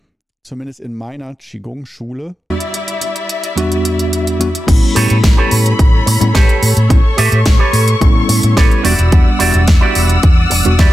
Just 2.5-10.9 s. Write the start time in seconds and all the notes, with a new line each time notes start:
Already playing: G3 E4 D5 E5
2.60 closed hi-hat
2.74 closed hi-hat
2.88 closed hi-hat
3.01 closed hi-hat
3.16 closed hi-hat
3.29 closed hi-hat
3.44 closed hi-hat
3.56 E2 G3 B3 D4 F#4, closed hi-hat
3.72 closed hi-hat
3.85 closed hi-hat
3.99 closed hi-hat
4.13 closed hi-hat
4.27 closed hi-hat
4.39 E2 G3 B3 D4 F#4, closed hi-hat
4.55 closed hi-hat
4.67 A1 G3 B3 C#4 E4 A4 C#5 B5, kick, closed hi-hat, crash
4.95 A2 G4 A4 B4 C#5, open hi-hat
5.10 A2, closed hi-hat
5.23 A1, kick, snare, closed hi-hat
5.37 G4 A4 B4 C#5
5.51 A2, open hi-hat
5.66 closed hi-hat
5.79 A1, kick, closed hi-hat
6.06 A2, muted clean electric guitar stroke, open hi-hat
6.20 A2 G3 B3 C#4 E4, muted clean electric guitar stroke, closed hi-hat
6.34 A1 G4 A4 B4 C#5, kick, snare, closed hi-hat
6.49 closed hi-hat
6.62 A2, open hi-hat
6.76 A2, closed hi-hat
6.89 A1 G3 B3 C#4 E4 C#6, kick, closed hi-hat
7.17 A2 G4 A4 B4 E5, open hi-hat
7.32 A2, closed hi-hat
7.46 A1, kick, snare, closed hi-hat
7.59 G4 A4 B4 C#5
7.73 A2, open hi-hat
7.88 closed hi-hat
8.00 A1 G3 B3 C#4 E4, kick, closed hi-hat
8.29 A2, muted clean electric guitar stroke, open hi-hat
8.43 A2, muted clean electric guitar stroke, closed hi-hat
8.56 A1 G4 A4 B4 C#5, kick, snare, closed hi-hat
8.71 closed hi-hat
8.84 E1 G3 B3 D4 E4 F#4 G4 D5 F#5 E6, open hi-hat
8.99 E1, closed hi-hat
9.12 E2 G3 B3 D4 F#5, kick, closed hi-hat
9.39 E1 E4 F#4 G4 D5, open hi-hat
9.54 E1, closed hi-hat
9.68 E2, kick, snare, closed hi-hat
9.81 E4 F#4 G4 D5
9.95 E1, open hi-hat
10.09 closed hi-hat
10.23 E2, kick, closed hi-hat
10.50 E1, muted clean electric guitar stroke, open hi-hat
10.65 E1 G3 B3 D4 F#4, muted clean electric guitar stroke, closed hi-hat
10.78 E2 E4 F#4 G4 D5, kick, snare, closed hi-hat